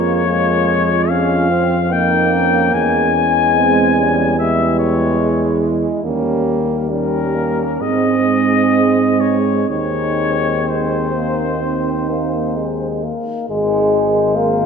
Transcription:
Already playing: tuba F2, euphonium G#3, trombone A#3, french horn section F4, flugelhorn C#5
0.26 trombone G#3, euphonium A#3, french horn section F4
1.09 euphonium G#3, trombone C#4, flugelhorn F5
1.51 euphonium C4, trombone C4
1.91 trombone A#3, euphonium A#3, french horn section D#4, flugelhorn G5
2.34 french horn section C#4
2.74 tuba E2, euphonium G#3, french horn section C#4, flugelhorn G#5
3.16 euphonium G#3
3.55 trombone G#3, french horn section C4
3.97 trombone G3, french horn section C#4
4.38 euphonium G3, trombone G#3, french horn section E4, flugelhorn E5
4.79 flugelhorn C#5
5.19 euphonium G#3, french horn section E4
6.04 tuba D#2, euphonium G3, trombone A#3, french horn section C#4
6.90 trombone G3, euphonium G3, french horn section C#4, flugelhorn A#4
7.35 trombone A#3
7.81 tuba G#2, trombone G#3, euphonium G#3, french horn section C4, flugelhorn D#5
9.21 flugelhorn C#5
9.69 tuba D#2, euphonium G#3, trombone C4, french horn section D#4, flugelhorn C#5
10.67 euphonium G#3, french horn section D#4, flugelhorn C5
11.15 euphonium A#3
11.62 euphonium C4, french horn section D#4
12.10 euphonium A#3
12.57 euphonium G#3
13.04 euphonium A#3
13.49 tuba G#1, trombone D#3, euphonium G#3, french horn section G#4, flugelhorn C5
14.36 euphonium A#3

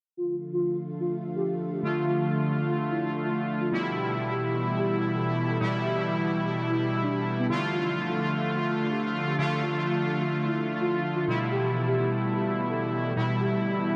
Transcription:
0.17 synth drone D3 A3, analog synth pad D3 F3 A3 F4, analog synth lead F4
0.53 analog synth lead F4
1.00 analog synth lead F4
1.35 analog synth lead G4
1.71 analog synth lead G4
1.83 analog polysynth D3 A3 F4
2.06 analog synth lead F4
2.65 analog synth lead F4
2.89 analog synth lead E4
3.24 analog synth lead F4
3.60 analog synth lead F4
3.72 analog polysynth B2 G3 E4
3.95 analog synth pad B2 E3 G3 E4, analog synth lead G4
4.31 analog synth lead G4
4.78 analog synth lead G4
5.13 analog synth lead A4
5.49 analog synth lead A4
5.61 analog polysynth B2 G3 E4
5.84 analog synth lead G4
6.43 analog synth lead G4
6.67 analog synth lead E4
7.02 analog synth lead D4
7.38 analog synth lead B3
7.50 analog polysynth D3 A3 F4
7.73 analog synth pad D3 F3 A3 F4, analog synth lead F4
8.09 analog synth lead F4
8.56 analog synth lead F4
8.91 analog synth lead G4
9.27 analog synth lead G4
9.39 analog polysynth D3 A3 F4
9.62 analog synth lead F4
10.21 analog synth lead F4
10.45 analog synth lead E4
10.80 analog synth lead F4
11.16 analog synth lead F4
11.27 analog polysynth B2 G3 E4
11.51 analog synth pad B2 E3 G3 E4, analog synth lead G4
11.87 analog synth lead G4
12.34 analog synth lead G4
12.69 analog synth lead A4
13.05 analog synth lead A4
13.17 analog polysynth B2 G3 E4
13.40 analog synth lead G4

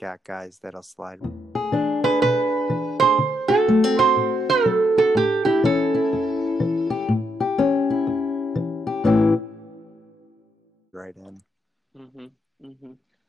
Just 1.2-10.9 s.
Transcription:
1.24 steel-string acoustic guitar E2
1.55 steel-string acoustic guitar G#4
1.72 steel-string acoustic guitar E3 D4
2.04 steel-string acoustic guitar G#4, resonator guitar played with a steel bar B4
2.22 steel-string acoustic guitar B2, resonator guitar played with a steel bar B4
2.70 steel-string acoustic guitar E3
3.00 steel-string acoustic guitar G#4, resonator guitar played with a steel bar C5
3.18 steel-string acoustic guitar D3
3.48 steel-string acoustic guitar F#4, resonator guitar played with a steel bar A4
3.68 steel-string acoustic guitar F#3 A3
3.84 steel-string acoustic guitar C4
3.99 steel-string acoustic guitar F#4, resonator guitar played with a steel bar C5
4.16 steel-string acoustic guitar A2
4.50 resonator guitar played with a steel bar A4
4.66 steel-string acoustic guitar F#3
4.98 steel-string acoustic guitar F#4, resonator guitar played with a steel bar A4
5.15 steel-string acoustic guitar A2, resonator guitar played with a steel bar G4
5.45 steel-string acoustic guitar E4, resonator guitar played with a steel bar G4
5.64 steel-string acoustic guitar E3 C#4, resonator guitar played with a steel bar A4
5.95 steel-string acoustic guitar E4
6.13 steel-string acoustic guitar E2
6.60 steel-string acoustic guitar E3
6.90 steel-string acoustic guitar G4
7.09 steel-string acoustic guitar A2
7.40 steel-string acoustic guitar G4
7.58 steel-string acoustic guitar E3 C#4
7.90 steel-string acoustic guitar E4
8.07 steel-string acoustic guitar E2
8.55 steel-string acoustic guitar E3
8.87 steel-string acoustic guitar G4
9.04 steel-string acoustic guitar A2 E3 C#4 E4 G4

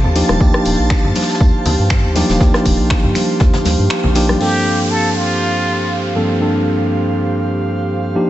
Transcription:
Already playing: tine electric piano F3 A#3 C4 D4 A4, analog synth pad G4 C5 F5, string machine A5
0.04 analog synth bass D#2, low conga
0.15 tine electric piano F3 A#3 D4 D#4 G4, open hi-hat, tambourine
0.29 analog synth bass D#1, cross-stick, high conga
0.39 analog synth bass D#2, tine electric piano F3 A#3 D4 D#4 G4, kick, tambourine
0.54 cross-stick
0.65 analog synth bass D#1, open hi-hat, tambourine
0.79 analog synth bass A#1
0.90 finger snap, kick, snare, tambourine
1.04 analog synth bass G2, low conga
1.15 snare, open hi-hat, tambourine, high conga
1.22 snare, tambourine
1.29 snare, tambourine
1.35 snare, tambourine
1.41 analog synth bass D#2, kick, tambourine
1.66 analog synth bass D#2, open hi-hat, tambourine, low conga
1.79 analog synth bass G2
1.90 finger snap, kick, snare, tambourine
2.04 analog synth bass D#2
2.15 tine electric piano F3 A#3 D4 D#4 G4, snare, open hi-hat, tambourine, high conga
2.29 analog synth bass D#1, snare, tambourine
2.39 analog synth bass D#2, tine electric piano F3 A#3 D4 D#4 G4, kick, snare, tambourine
2.54 cross-stick, snare
2.65 analog synth bass D#1, kick, open hi-hat, tambourine
2.79 analog synth bass A#1
2.90 finger snap, kick, snare, tambourine
3.04 analog synth bass G2, low conga
3.15 finger snap, snare, open hi-hat, tambourine, high conga
3.40 analog synth bass D#2, kick, snare, tambourine
3.53 snare, tambourine, low conga
3.65 analog synth bass D#2, snare, open hi-hat, tambourine, high conga
3.79 analog synth bass G2
3.90 finger snap, snare, tambourine
4.04 analog synth bass A#1, low conga
4.15 tine electric piano F3 A#3 D4 D#4 G4, snare, open hi-hat, tambourine
4.29 cross-stick, high conga
4.39 tine electric piano G2 F3 A#3 C4 D4 A4, muted trumpet G4, crash, downlifter
4.91 muted trumpet A4
5.16 muted trumpet F4
6.15 tine electric piano G2 F3 A#3 C4 D4 A4
6.39 tine electric piano G2 F3 A#3 C4 D4 A4
8.15 analog synth pad D#3, tine electric piano F3 A#3 D4 D#4 G4

